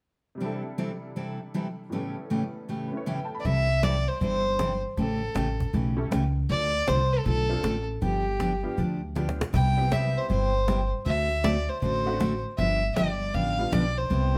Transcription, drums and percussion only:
3.45 cajon bass soft
3.83 cajon slap medium
4.21 cajon bass soft
4.59 cajon slap medium
4.97 cajon bass soft
5.36 cajon slap medium
5.60 cajon bass soft
5.74 cajon bass soft
6.12 cajon slap medium
6.50 cajon bass soft
6.88 cajon slap medium
7.26 cajon bass soft
7.64 cajon slap medium
8.02 cajon bass soft
8.40 cajon slap medium
8.78 cajon bass soft
9.16 cajon slap soft
9.29 cajon slap medium
9.41 cajon slap medium
9.54 cajon bass medium
9.92 cajon slap medium
10.30 cajon bass soft
10.68 cajon slap medium
11.06 cajon bass soft
11.44 cajon slap medium
11.82 cajon bass soft
12.21 cajon slap medium
12.58 cajon bass soft
12.96 cajon slap medium
13.35 cajon bass soft
13.73 cajon slap medium
14.11 cajon bass soft

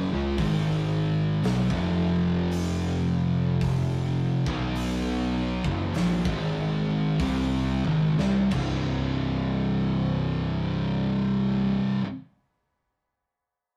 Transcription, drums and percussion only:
0.38 kick loud
0.38 open hi-hat medium
1.44 snare loud
1.44 open hi-hat medium
1.70 kick loud
2.51 open hi-hat medium
3.61 kick loud
3.61 open hi-hat medium
4.46 kick loud
4.75 open hi-hat medium
5.64 kick loud
5.94 snare loud
5.94 open hi-hat medium
6.25 kick loud
7.20 kick loud
7.20 open hi-hat medium
7.85 high tom medium
8.19 snare loud
8.51 kick loud
8.51 floor tom loud
8.51 crash medium

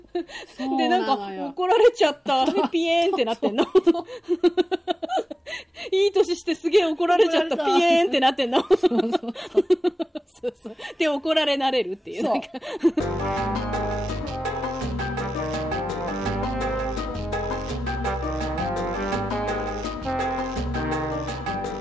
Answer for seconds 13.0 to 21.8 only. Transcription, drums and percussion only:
13.00 cowbell loud
13.00 high conga soft
13.00 low conga medium
13.00 long guiro medium
13.00 maracas medium
13.19 high conga soft
13.19 low agogo medium
13.19 maracas soft
13.36 cowbell medium
13.36 high conga medium
13.36 low agogo loud
13.36 short guiro medium
13.36 maracas medium
13.55 high conga medium
13.55 short guiro medium
13.55 maracas soft
13.73 cowbell loud
13.73 low agogo loud
13.73 long guiro medium
13.73 maracas medium
13.91 high conga soft
13.91 low agogo medium
13.91 maracas soft
14.09 cowbell medium
14.09 high conga loud
14.09 short guiro medium
14.09 maracas medium
14.27 high conga soft
14.27 short guiro medium
14.27 maracas soft
14.45 cowbell loud
14.45 high conga soft
14.45 low agogo loud
14.45 long guiro medium
14.45 maracas medium
14.63 high conga soft
14.63 low agogo medium
14.63 maracas soft
14.81 cowbell medium
14.81 high conga medium
14.81 low timbale medium
14.81 short guiro medium
14.81 maracas medium
14.99 cowbell medium
14.99 high conga loud
14.99 low agogo loud
14.99 short guiro medium
14.99 maracas soft
15.17 cowbell loud
15.17 high conga soft
15.17 low agogo loud
15.17 long guiro medium
15.17 maracas medium
15.36 maracas soft
15.53 cowbell medium
15.53 high conga loud
15.53 low agogo medium
15.53 short guiro medium
15.53 maracas medium
15.72 high conga soft
15.72 low conga medium
15.72 low agogo loud
15.72 short guiro medium
15.72 maracas soft
15.89 cowbell loud
15.89 high conga soft
15.89 low conga medium
15.89 long guiro medium
15.89 maracas medium
16.07 high conga soft
16.07 low agogo medium
16.07 maracas soft
16.25 cowbell medium
16.25 high conga medium
16.25 low timbale medium
16.25 low agogo loud
16.25 short guiro medium
16.25 maracas medium
16.43 high conga medium
16.43 short guiro medium
16.43 maracas soft
16.61 cowbell loud
16.61 low agogo loud
16.61 long guiro medium
16.61 maracas medium
16.79 low agogo medium
16.79 maracas soft
16.97 cowbell medium
16.97 high conga loud
16.97 short guiro medium
16.97 maracas medium
17.14 high conga soft
17.14 short guiro medium
17.14 maracas soft
17.32 cowbell loud
17.32 low agogo loud
17.32 long guiro medium
17.32 maracas medium
17.51 high conga soft
17.51 low agogo medium
17.51 maracas soft
17.68 cowbell medium
17.68 high conga medium
17.68 low timbale medium
17.68 short guiro medium
17.68 maracas medium
17.86 cowbell medium
17.86 high conga medium
17.86 low agogo medium
17.86 short guiro medium
17.86 maracas soft
18.04 cowbell loud
18.04 low agogo loud
18.04 long guiro medium
18.04 maracas medium
18.23 high conga soft
18.23 maracas soft
18.40 cowbell medium
18.40 high conga medium
18.40 low agogo medium
18.40 short guiro medium
18.40 maracas medium
18.58 high conga soft
18.58 low conga medium
18.58 low agogo loud
18.58 short guiro medium
18.58 maracas soft
18.76 cowbell loud
18.76 high conga soft
18.76 low conga medium
18.76 long guiro medium
18.76 maracas medium
18.94 high conga soft
18.94 low agogo medium
18.94 maracas soft
19.12 cowbell medium
19.12 high conga medium
19.12 low timbale medium
19.12 low agogo loud
19.12 short guiro medium
19.12 maracas medium
19.30 high conga medium
19.30 short guiro medium
19.30 maracas soft
19.48 cowbell loud
19.48 high conga soft
19.48 low agogo loud
19.48 long guiro medium
19.48 maracas medium
19.67 high conga soft
19.67 low agogo medium
19.67 maracas soft
19.83 cowbell medium
19.83 high conga loud
19.83 short guiro medium
19.83 maracas medium
20.03 high conga soft
20.03 short guiro medium
20.03 maracas soft
20.19 cowbell loud
20.19 high conga soft
20.19 low agogo loud
20.19 long guiro medium
20.19 maracas medium
20.38 high conga soft
20.38 low agogo medium
20.38 maracas soft
20.56 cowbell medium
20.56 high conga loud
20.56 low timbale medium
20.56 short guiro medium
20.56 maracas medium
20.74 cowbell medium
20.74 high conga medium
20.74 low agogo medium
20.74 short guiro medium
20.74 maracas soft
20.91 cowbell loud
20.91 low agogo loud
20.91 long guiro medium
20.91 maracas medium
21.11 high conga soft
21.11 maracas soft
21.27 cowbell medium
21.27 high conga medium
21.27 low agogo medium
21.27 short guiro medium
21.27 maracas medium
21.46 high conga soft
21.46 low conga medium
21.46 low agogo loud
21.46 short guiro medium
21.46 maracas soft
21.64 cowbell loud
21.64 high conga soft
21.64 low conga medium
21.64 long guiro medium
21.64 maracas medium

